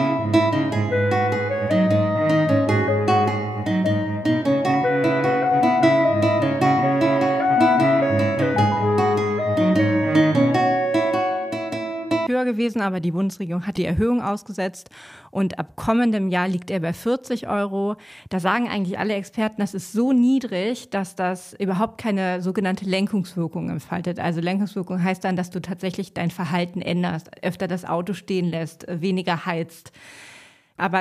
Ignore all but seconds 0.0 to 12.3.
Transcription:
Already playing: cello C#3, nylon-string guitar E4, celesta F#5
0.22 cello G#2
0.34 nylon-string guitar E4
0.53 cello C#3, nylon-string guitar D#4
0.72 cello G#2, nylon-string guitar G#4
0.92 cello G#2, clarinet B4
1.11 nylon-string guitar F#4
1.32 nylon-string guitar G#4
1.50 clarinet C#5
1.60 cello G#2
1.70 cello F#3, nylon-string guitar D#4, clarinet D#5
1.89 cello G#2, nylon-string guitar D#4
2.18 cello D#3
2.29 nylon-string guitar D#4
2.48 cello G#2, nylon-string guitar C#4
2.67 cello G#2, clarinet F#4, nylon-string guitar G#4
2.87 cello G#2, clarinet G#4, celesta C#5
3.08 nylon-string guitar F#4
3.27 nylon-string guitar G#4
3.56 cello G#2
3.66 cello F#3, nylon-string guitar D#4
3.85 cello G#2, nylon-string guitar D#4, celesta D#5
4.06 cello G#2
4.25 cello B2, nylon-string guitar D#4
4.45 cello C#3, nylon-string guitar C#4
4.64 cello C#3, nylon-string guitar F#4
4.84 cello C#3, clarinet B4
5.04 nylon-string guitar E4
5.24 nylon-string guitar F#4, celesta B4
5.43 clarinet F#5
5.52 cello C#3
5.63 cello B3, nylon-string guitar E4
5.82 cello C#3, nylon-string guitar E4, clarinet E5
6.04 clarinet D#5
6.12 cello G#2
6.22 nylon-string guitar E4
6.41 cello C#3, nylon-string guitar D#4, clarinet C#5
6.61 cello C#3, nylon-string guitar F#4
6.80 cello C#3, clarinet C#5
7.01 nylon-string guitar E4
7.21 nylon-string guitar F#4
7.41 clarinet F#5
7.49 cello C#3
7.59 cello B3, nylon-string guitar E4
7.78 cello C#3, nylon-string guitar E4
7.82 clarinet E5
8.02 clarinet C#5
8.09 cello G#2
8.19 nylon-string guitar E4
8.37 cello C#3, nylon-string guitar D#4
8.42 clarinet B4
8.56 cello G#2, nylon-string guitar G#4, celesta G#5
8.72 celesta B5
8.78 cello G#2, clarinet G#4
8.98 nylon-string guitar F#4
9.17 nylon-string guitar G#4
9.39 clarinet D#5
9.46 cello G#2
9.57 cello F#3, nylon-string guitar D#4
9.75 cello G#2, nylon-string guitar D#4, clarinet C#5
10.06 cello D#3
10.15 nylon-string guitar D#4, celesta D#5
10.35 cello B2, nylon-string guitar C#4, clarinet C#5
10.54 nylon-string guitar F#4
10.94 nylon-string guitar E4
11.13 nylon-string guitar F#4
11.52 nylon-string guitar E4
11.72 nylon-string guitar E4
12.11 nylon-string guitar E4

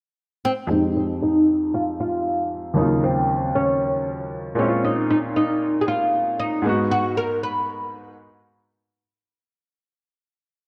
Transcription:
0.45 oud C4
0.67 grand piano F2 G#3 C4, oud D#4
0.72 grand piano D#4 G4
0.97 oud D#4
1.23 oud D#4
1.74 oud F4
2.00 oud F4
2.74 grand piano D#2 F#3 A#3, oud D#4
2.79 grand piano C#3 F4
3.04 oud C4
3.55 oud C#4
4.55 grand piano A#2 G#3 C4, oud C#4
4.60 grand piano C#4 E4
4.68 grand piano F4
4.85 oud D#4
5.10 oud D#4
5.36 oud D#4
5.81 oud G#4
5.88 oud F4
6.40 oud D#4
6.62 grand piano G#2 G#3 B3
6.67 grand piano D#4 F#4
6.91 oud F#4
7.17 oud A#4
7.43 oud B4

